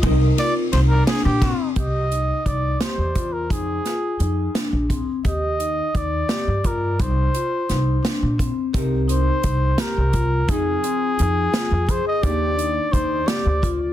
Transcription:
<<
  \new Staff \with { instrumentName = "Trumpet" } { \time 5/8 \key c \minor \tempo 4 = 86 r8 d''8 c''16 bes'16 aes'16 g'8. | ees''4 d''8 c''8. bes'16 | aes'4. r4 | ees''4 d''4 bes'8 |
c''2 r8 | r8 c''4 bes'4 | aes'2 c''16 ees''16 | d''4 c''8 d''8 r8 | }
  \new Staff \with { instrumentName = "Vibraphone" } { \time 5/8 \key c \minor ees'8 f'8 ees'8 d'8 c'8 | g'8 ees'8 ees'8 g'8 f'8 | ees'8 f'8 ees'8 d'8 c'8 | g'8 ees'8 ees'8 g'8 f'8 |
ees'8 f'8 ees'8 d'8 c'8 | g'8 ees'8 ees'8 g'8 f'8 | ees'8 c'8 ees'8 f'8 aes'8 | g'8 ees'8 ees'8 g'8 f'8 | }
  \new Staff \with { instrumentName = "Hollow-body jazz guitar" } { \time 5/8 \key c \minor <c c' ees' bes'>2~ <c c' ees' bes'>8 | r2 r8 | r2 r8 | r2 r8 |
r2 r8 | <c c' ees' bes'>2~ <c c' ees' bes'>8 | <f c' ees' aes'>2~ <f c' ees' aes'>8 | <bes d' ees' g'>2~ <bes d' ees' g'>8 | }
  \new Staff \with { instrumentName = "Upright bass" } { \clef bass \time 5/8 \key c \minor c,8 r8 c,8 r16 bes,8 r16 | c,4 c,8 r16 e,8. | f,8 r8 f,8 r16 bes,,8 r16 | ees,4 ees,8 r16 g,8. |
c,8 r8 c,8 r16 bes,8 r16 | c,4 c,8 r16 c,8. | f,8 r8 f,8 r16 f,8 r16 | ees,4 ees,8 r16 d,8. | }
  \new DrumStaff \with { instrumentName = "Drums" } \drummode { \time 5/8 <bd cymr>8 <cymr sn>8 <cymr sn>8 <cymr sn>8 <bd cymr sn>8 | <hh bd>8 hh8 <hh bd>8 <hh sn>8 <hh bd>8 | <hh bd>8 <hh sn>8 hh8 <hh sn>8 <hh bd>8 | <hh bd>8 hh8 <hh bd>8 <hh sn>8 <hh bd>8 |
<hh bd>8 hh8 <hh sn>8 <hh sn>8 <hh bd>8 | <hh bd>8 hh8 <hh bd>8 <hh sn>8 <hh bd>8 | <hh bd>8 hh8 hh8 <hh sn>8 <hh bd>8 | <hh bd>8 hh8 <hh bd>8 <hh sn>8 <hh bd>8 | }
>>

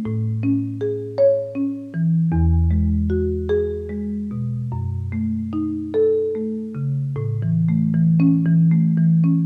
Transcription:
<<
  \new Staff \with { instrumentName = "Marimba" } { \time 3/4 \key fis \dorian \tempo 4 = 77 r4. cis''4 r8 | r4. gis'4 r8 | r4. a'4 r8 | \key a \major r4 \tuplet 3/2 { r8 cis'4 } r4 | }
  \new Staff \with { instrumentName = "Marimba" } { \clef bass \time 3/4 \key fis \dorian a,8 cis'8 gis'4 cis'8 e8 | e,8 gis8 fis'4 gis8 b,8 | fis,8 a8 dis'4 a8 cis8 | \key a \major \tuplet 3/2 { a,8 e8 a8 e4 e8 a8 e8 cis'8 } | }
>>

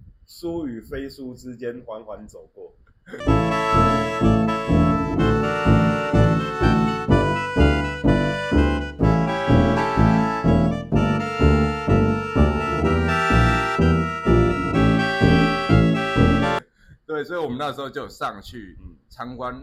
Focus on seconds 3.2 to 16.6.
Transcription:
<<
  \new Staff \with { instrumentName = "Bandoneon" } { \time 4/4 \key a \phrygian \tempo 4 = 126 << { cis''8 e''4. d''8 cis''4 r8 | c''8 bes'4. d''8 c''8 g''8 fis''8 | d''8 e''8 f''8 e''8 d''4 c''8 b'8 | a'8 cis''4 a'4. cis''8 d''8 |
d''8 f''4. e''8 r8 d''8 e''8 | e''8 a''4. g''8 r8 d''8 e''8 | e''8 g''4. f''8 e''4 d''8 | } \\ { <e' a'>8 <a' cis''>4. a'8 <e' a'>4. | <fis' a'>8 <d' fis'>4. <fis' a'>2 | b'2 b'2 | <cis' e'>8 <e' g'>4 <cis' e'>2 r8 |
<a' bes'>8 <a' bes'>4. <a' bes'>2 | <g' bes'>8 e''4. <bes' e''>2 | <g' cis''>8 <cis'' e''>4. cis''8 <g' cis''>4 <f' a'>8 | } >> }
  \new Staff \with { instrumentName = "Grand piano" } { \clef bass \time 4/4 \key a \phrygian <a,, a, cis e a e'>8 r8 <e,, e, cis e a e'>8 r8 <a,, a, cis e a e'>8 r8 <e,, e, cis e a e'>8 r32 fis,,32 g,,32 gis,,32 | <a,, a, d fis a fis'>8 r8 <a,, a, d fis a fis'>8 r8 <a,, a, d fis a fis'>8 r8 <a,, a, d fis a fis'>8 r8 | <g,, g, d g b e'>8 r8 <d, d g b e'>8 r8 <g,, g, d g b e'>8 r8 <d, d g b e'>8 r8 | <a,, a, cis g a e'>8 r8 <e,, e, cis g a e'>8 r8 <a,, a, cis g a e'>8 r8 <e,, e, cis g a e'>8 r8 |
<g,, g, d a bes g'>8 r8 <d, d a bes g'>8 r8 <g,, g, d a bes g'>8 r8 <d, d a bes g'>8 r32 cis,32 d,32 ees,32 | <e, e g bes g'>8 r8 <bes,, bes, e g bes g'>8 r8 <e, e g bes g'>8 r8 <bes,, bes, e g bes g'>8 r32 fis,,32 g,,32 gis,,32 | <a,, a, e a cis' g'>8 r8 <e,, e, e a cis' g'>8 r8 <a,, a, e a cis' g'>8 r8 <e,, e, e a cis' g'>8 r8 | }
  \new Staff \with { instrumentName = "Double bass" } { \clef bass \time 4/4 \key a \phrygian a,,8 r8 e,,8 r8 a,,8 r8 e,,8 g,,8 | a,,8 r8 a,,8 r8 a,,8 r8 a,,8 r8 | g,,8 r8 d,8 r8 g,,8 r8 d,8 r8 | a,,8 r8 e,,8 r8 a,,8 r8 e,,8 r8 |
g,,8 r8 d,8 r8 g,,8 r8 d,8 d,8 | e,8 r8 bes,,8 r8 e,8 r8 bes,,8 g,,8 | a,,8 r8 e,,8 r8 a,,8 r8 e,,8 r8 | }
>>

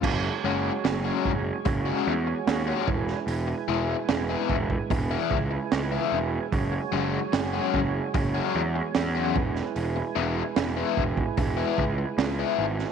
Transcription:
<<
  \new Staff \with { instrumentName = "Tonewheel organ" } { \time 4/4 \key e \lydian \tempo 4 = 74 << { <gis gis''>1~ | <gis gis''>1~ | <gis gis''>1~ | <gis gis''>1 | } \\ { <fis' cis''>2.~ <fis' cis''>8 <e' b'>8~ | <e' b'>1 | <fis' cis''>2.~ <fis' cis''>8 <e' b'>8~ | <e' b'>1 | } >> }
  \new Staff \with { instrumentName = "Overdriven electric guitar" } { \time 4/4 \key e \lydian r8 <fis gis cis' fis'>16 r8 <fis gis cis' fis'>16 r8. <fis gis cis' fis'>16 r8. <fis gis cis' fis'>16 r8 | r8 <e gis b e'>16 r8 <e gis b e'>16 r8. <e gis b e'>16 r8. <e gis b e'>16 r8 | r8 <fis gis cis' fis'>16 r8 <fis gis cis' fis'>16 r8. <fis gis cis' fis'>16 r8. <fis gis cis' fis'>16 r8 | r8 <e gis b e'>16 r8 <e gis b e'>16 r8. <e gis b e'>16 r8. <e gis b e'>16 r8 | }
  \new Staff \with { instrumentName = "Picked electric bass" } { \clef bass \time 4/4 \key e \lydian fis,,8 fis,,8 fis,,8 fis,,8 fis,,8 e,8 dis,8 e,,8 | e,,8 e,,8 e,,8 e,,8 e,,8 cis,8 cis,8 e,,8 | fis,,8 fis,,8 fis,,8 fis,,8 fis,,8 e,8 e,8 e,,8 | e,,8 e,,8 e,,8 e,,8 e,,8 cis,8 cis,8 gis,,8 | }
  \new DrumStaff \with { instrumentName = "Drums" } \drummode { \time 4/4 <cymc bd>4 <hho sn>8 bd8 <hho bd>4 <hho sn>8 bd16 sn16 | hho4 <hho sn>8 bd16 bd16 <hho bd>8 bd8 <hho sn>4 | <hho bd>4 <hho sn>8 bd8 <hho bd>4 <hho sn>8 bd16 sn16 | hho4 <hho sn>8 bd16 bd16 <hho bd>8 bd8 <hho sn>8. sn16 | }
>>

